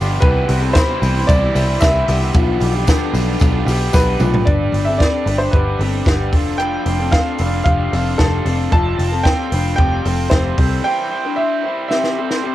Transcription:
Already playing: G1 B2 D3 F3 G3 B3 F4 G4 B4
0.00 D4
0.20 C2 C3 E3 G3 B3 C4 E4 G4 B4, kick, hi-hat pedal, ride
0.48 C2 G3 C4 E4 B4, open hi-hat, tambourine
0.62 C4 A4
0.73 G3 C4 E4 C5 B5, kick, snare, hi-hat pedal, ride, tambourine
0.78 B4
1.02 C2 G3 C4 E4 B4, open hi-hat, tambourine
1.27 C2 C3 E3 G3 C4 E4 B4 D5, kick, hi-hat pedal, ride, tambourine
1.54 C2 G3 C4 E4 B4 C5, open hi-hat, tambourine
1.80 C2 G3 C4 E4 B4 E5, kick, snare, hi-hat pedal, ride, tambourine
2.06 C2 G3 B3 C4 E4 G4 B4, open hi-hat, tambourine
2.33 B1 B2 D3 F3 B3 D4 F4 G4 B4, kick, hi-hat pedal, ride, tambourine
2.60 B1 D4 G4 B4, open hi-hat, tambourine
2.65 B3
2.75 B3 G4
2.87 B3 D4 G4 A4 B4, kick, snare, hi-hat pedal, ride, tambourine
3.14 B1 B3 D4 G4 B4, open hi-hat, tambourine
3.39 B1 B2 F3 B3 D4 G4 B4, kick, hi-hat pedal, ride, tambourine
3.66 B1 B3 D4 G4 B4, open hi-hat, tambourine
3.93 B1 B3 D4 G4 B4, kick, snare, tambourine
4.20 B1 A3 B3 D4 F4 G4 B4, mid tom, tambourine
4.34 floor tom
4.45 G1 G3 D4 G4 B4 D5, kick, closed hi-hat
4.72 G1 G4 B4, open hi-hat
4.77 D4
4.85 C4 A4 E5
4.98 G3 D4 G4 D5, kick, snare, closed hi-hat
5.02 B4
5.25 G1 D4 G4 B4, open hi-hat
5.38 C5
5.51 G1 G3 B3 D4 G4 B4, kick, closed hi-hat
5.79 G1 C4 D4 G4 A4 B4, open hi-hat
6.06 G1 G3 B3 D4 G4 B4, kick, snare, closed hi-hat
6.32 F1 D4 F4 A4, kick, open hi-hat
6.58 F3 A3 D4 F4 A4 B4 G5, closed hi-hat
6.85 F1 D4 F4 A4, open hi-hat
7.00 C4 A4
7.11 A3 D4 F4 A4 F5, kick, snare, closed hi-hat
7.38 F1 D4 F4 A4 B4, open hi-hat
7.43 D4
7.64 F1 F3 A3 D4 F4 G4 A4 F5, kick, closed hi-hat
7.92 F1 C4 D4 F4 A4, open hi-hat
8.18 F1 A3 D4 F4 G4 A4, kick, snare, closed hi-hat
8.45 F1 C4 D4 F4 A4, open hi-hat
8.71 F1 F3 G3 C4 F4 A4 B4 A5, kick, closed hi-hat
8.99 F1 C4 F4 A4, open hi-hat
9.12 C4 A4
9.23 G3 C4 F4 G5, kick, snare, closed hi-hat
9.28 A4
9.52 F1 C4 D4 F4 A4 B4, open hi-hat
9.76 F1 F3 G3 C4 F4 G4 A4 G5, kick, closed hi-hat
10.04 F1 C4 F4 A4, open hi-hat
10.30 F1 G3 C4 F4 G4 A4 C5, kick, snare, closed hi-hat
10.58 C2 G3 C4 E4 A4 C5, kick, open hi-hat
10.84 C3 E3 G3 C4 E4 C5 G5
11.10 G3 C4 E4 C5
11.25 D4 B4
11.36 G3 C4 E4 E5
11.41 C5
11.64 C4 E4 C5
11.68 G3
11.88 C3 E3 G3 C4 G4 E5, snare
11.93 E4 C5
12.04 snare
12.17 G3 C4 E4 A4 C5
12.31 snare
12.43 G3 C4 E4 G4 C5

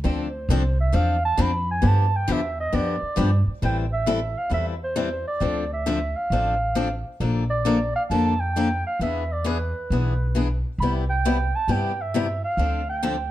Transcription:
0.04 D2 D3 F3 C4 D4 A4
0.08 C5
0.49 C2 D3 F3 C4 D4 A4
0.80 E5
0.92 E2 D3 F3 C4 D4 A4 F5
1.25 A5
1.37 F2 D3 F3 C4 D4 A4 B5
1.71 G#5
1.82 G2 D3 F3 B3 D4 G4
1.87 A5
2.16 G5
2.28 E2 D3 F3 B3 D4 G4
2.32 E5
2.60 D#5
2.72 F2 D3 F3 B3 D4 G4 D5
3.02 muted upright bass stroke
3.16 G2 D3 F3 B3 D4 G4
3.47 muted upright bass stroke
3.62 A1 E3 G3 C4 E4 A4 G5
3.93 E5
4.06 E3 G3 C4 E4 A4
4.38 F5
4.50 E2 E3 G3 C4 E4 A4
4.54 E5
4.84 C5
4.96 E3 G3 C4 E4 A4
5.28 D5
5.40 D2 D3 F3 C4 D4 A4
5.73 E5
5.86 D3 F3 C4 D4 A4
6.16 F5
6.30 A1 D3 F3 C4 D4 A4
6.75 D3 F3 C4 D4 A4
7.20 A#1 D3 F3 A#3 D4 A4
7.50 D5
7.65 D3 F3 A#3 D4 A4
7.96 F5
8.10 F2 D3 F3 A#3 D4 A4 A5
8.40 G5
8.56 D3 F3 A#3 D4 A4
8.87 F5
9.00 E2 E3 B3 D4 G#4 E5
9.32 D5
9.44 E3 B3 D4 G#4 B4
9.90 B1 E3 B3 D4 G#4
10.35 E3 B3 D4 G#4
10.78 C2 C3 G3 B5
10.82 B3 E4 G4
11.10 G5
11.25 C3 G3 B3 E4 G4
11.55 A5
11.68 G2 C3 G3 B3 E4 G4
11.72 G5
12.01 E5
12.14 C3 G3 B3 E4 G4
12.44 F5
12.57 D2 D3 F3 C4 D4 A4
12.89 G5
13.03 D3 F3 C4 D4 A4

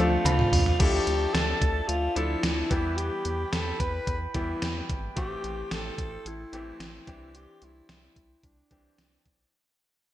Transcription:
Already playing: D2 F3 C4 F4 G4 D5 A5
0.00 A3 C4 D4 A4
0.25 D2 B5, closed hi-hat, mid tom, cowbell
0.39 mid tom
0.52 C#2, floor tom, open hi-hat
0.66 floor tom
0.79 D2 F3 D4 E4 G4 A4 D5 E5 A5, kick, closed hi-hat, crash
1.07 D2, closed hi-hat
1.34 D2 A4, snare, closed hi-hat
1.61 D2, kick, closed hi-hat
1.88 D2 F4, closed hi-hat
2.15 D2 F3 D4 E4 A4, closed hi-hat
2.43 D2, snare, closed hi-hat
2.70 E2 E3 G3 B3 E4 G4 B4 G5 B5, kick, closed hi-hat
2.97 G4, closed hi-hat
3.25 E2, closed hi-hat
3.53 E2 A4, snare, closed hi-hat
3.80 E2 B4, kick, closed hi-hat
4.07 E2, kick, closed hi-hat
4.34 E2 E3 G3 B3 E4 G4, kick, closed hi-hat
4.62 E2, snare, closed hi-hat
4.89 G#1, kick, closed hi-hat
5.16 A1 E3 A3 C4 G4 A4 C6, kick, closed hi-hat
5.44 A1, closed hi-hat
5.71 A1 A4, snare, closed hi-hat
5.98 A1, kick, closed hi-hat
6.25 A1 E4, closed hi-hat
6.53 A1 E3 A3 C4 E4 G4, closed hi-hat
6.80 A1, snare, closed hi-hat
7.07 C2 E3 C4 D4 G4 D5, kick, closed hi-hat
7.35 G4, closed hi-hat
7.62 C2 E4, closed hi-hat
7.89 C2 E4, snare, closed hi-hat
8.16 C2, kick, closed hi-hat
8.43 C2 D4, kick, closed hi-hat
8.71 C2 E3 C4 D4 G4, kick, closed hi-hat
8.98 C2, snare, closed hi-hat
9.25 B1, kick, closed hi-hat

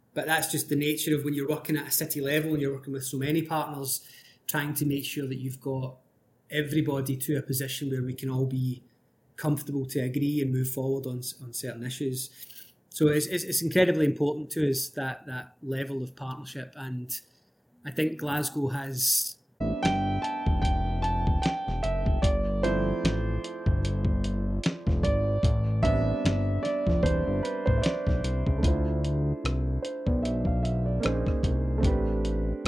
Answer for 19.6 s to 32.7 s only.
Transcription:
Already playing: A1 G3 B3 C4 D4 E5
19.83 G1 G5, snare, closed hi-hat
20.22 A5, closed hi-hat
20.46 F1, kick
20.62 G5, kick, closed hi-hat
21.02 A5, closed hi-hat
21.27 kick
21.42 G5, snare, closed hi-hat
21.68 E1, snare
21.83 F#1 E5, closed hi-hat
22.06 kick
22.22 G1 D5, kick, closed hi-hat
22.63 F3 A3 C4 E4 C5, closed hi-hat
23.04 A1, snare, closed hi-hat
23.44 closed hi-hat
23.66 G1, kick
23.85 closed hi-hat
24.05 kick
24.24 closed hi-hat
24.64 snare, closed hi-hat
24.87 F1, kick, snare
25.03 G#1 D5, kick, closed hi-hat
25.43 A1, kick, closed hi-hat
25.83 G3 B3 C4 D4 E5, kick, closed hi-hat
26.25 G1, snare, closed hi-hat
26.63 D5, snare, closed hi-hat
26.87 F1, kick, snare
27.03 E1 G3 C4 D4 B4 C5, kick, closed hi-hat
27.27 G1
27.43 B4, closed hi-hat
27.66 A1 C5, kick
27.77 E5
27.82 D5, snare, closed hi-hat
28.07 B1, kick, snare
28.24 C2, closed hi-hat
28.47 C#2, kick
28.58 A3 D4
28.63 D2 E4 F4, kick, closed hi-hat
28.67 C5
29.05 closed hi-hat
29.44 C2, cross-stick, closed hi-hat
29.82 C5, closed hi-hat
30.06 B1 D5, kick
30.23 E5, closed hi-hat
30.45 F5, kick
30.63 E5, closed hi-hat
30.86 D5
31.00 A#3 C#4 D#4 G#4, closed hi-hat
31.05 A#1 C5, cross-stick
31.27 C2, kick, cross-stick
31.43 C2, kick, closed hi-hat
31.78 A3 C4
31.83 A1 D4 G4, kick, closed hi-hat
31.87 B4
32.25 closed hi-hat
32.65 G1

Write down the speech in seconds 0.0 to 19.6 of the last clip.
But that's just the nature of when you're working at a city level and you're working with so many partners, trying to make sure that you've got everybody to a position where we can all be comfortable to agree and move forward on, on certain issues. So it's, it's, it's incredibly important to us that that level of partnership, and I think Glasgow has